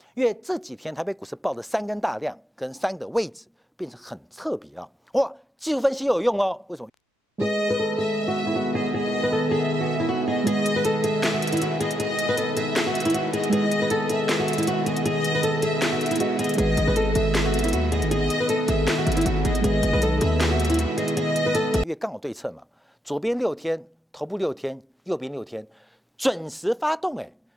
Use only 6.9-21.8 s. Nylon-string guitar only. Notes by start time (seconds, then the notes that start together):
7.41 G#4
7.70 B4
7.79 A4
7.98 G#4
8.28 F#4
8.47 E4
8.56 F#4
8.75 G#4
8.94 G#4
9.23 B4
9.32 A4
9.51 G#4
9.81 F#4
10.00 E4
10.09 F#4
10.28 G#4
10.47 G#4
10.76 B4
10.85 A4
11.04 G#4
11.33 F#4
11.53 E4
11.62 F#4
11.80 G#4
12.00 G#4
12.29 B4
12.38 A4
12.57 G#4
12.87 F#4
13.05 E4
13.14 F#4
13.34 G#4
13.53 G#4
13.82 B4
13.91 A4
14.10 G#4
14.39 F#4
14.58 E4
14.67 F#4
14.86 G#4
15.06 G#4
15.35 B4
15.44 A4
15.63 G#4
15.92 F#4
16.11 E4
16.20 F#4
16.39 G#4
16.58 G#4
16.88 B4
16.97 A4
17.16 G#4
17.45 F#4
17.64 E4
17.73 F#4
17.92 G#4
18.11 G#4
18.40 B4
18.49 A4
18.69 G#4
18.98 F#4
19.17 E4
19.26 F#4
19.45 G#4
19.64 G#4
19.93 B4
20.02 A4
20.22 G#4
20.51 F#4
20.70 E4
20.79 F#4
20.98 G#4
21.17 G#4
21.46 B4
21.55 A4
21.74 G#4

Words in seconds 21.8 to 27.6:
因为刚好对称嘛，左边六天头部六天，右边六天准时发动，哎，